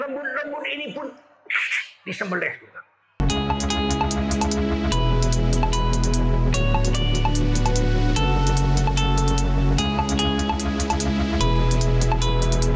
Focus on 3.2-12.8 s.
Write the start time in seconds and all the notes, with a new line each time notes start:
Already playing: C#3 C#4 F#5
3.30 C#2 G#3 E4 G#4, closed hi-hat
3.45 E5
3.50 low woodblock
3.60 closed hi-hat
3.70 G#4, closed hi-hat
3.91 closed hi-hat
4.01 low woodblock
4.11 closed hi-hat
4.31 closed hi-hat
4.41 closed hi-hat, low woodblock
4.51 closed hi-hat
4.92 E1 B2 G#3 B3 B4, closed hi-hat
5.22 closed hi-hat
5.32 closed hi-hat
5.53 closed hi-hat
5.63 low woodblock
5.73 B4, closed hi-hat
5.93 closed hi-hat
6.04 closed hi-hat
6.14 closed hi-hat
6.54 D1 D3 B3 D4 F#4 C#5, closed hi-hat
6.74 low woodblock
6.85 B4, closed hi-hat
6.95 D5, closed hi-hat
7.09 F#5
7.15 closed hi-hat
7.25 low woodblock
7.35 closed hi-hat
7.55 closed hi-hat
7.66 closed hi-hat, low woodblock
7.76 closed hi-hat
8.16 F#1 C#3 A3 C#4 A4, closed hi-hat
8.30 A4
8.47 closed hi-hat
8.57 closed hi-hat
8.77 closed hi-hat
8.87 low woodblock
8.97 A4, closed hi-hat
9.18 closed hi-hat
9.28 closed hi-hat
9.38 closed hi-hat
9.78 C#2 G#3 E4 G#4, closed hi-hat
9.99 low woodblock
10.09 G#4, closed hi-hat
10.19 G#4, closed hi-hat
10.39 closed hi-hat
10.49 E5, low woodblock
10.60 closed hi-hat
10.80 closed hi-hat
10.90 closed hi-hat, low woodblock
11.00 closed hi-hat
11.41 E1 B2 B3 B4, closed hi-hat, riser
11.71 closed hi-hat
11.81 closed hi-hat
12.01 closed hi-hat
12.12 low woodblock
12.22 B4, closed hi-hat
12.42 closed hi-hat
12.52 closed hi-hat
12.62 closed hi-hat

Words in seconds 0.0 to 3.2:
lembut-lembut ini pun disembelih.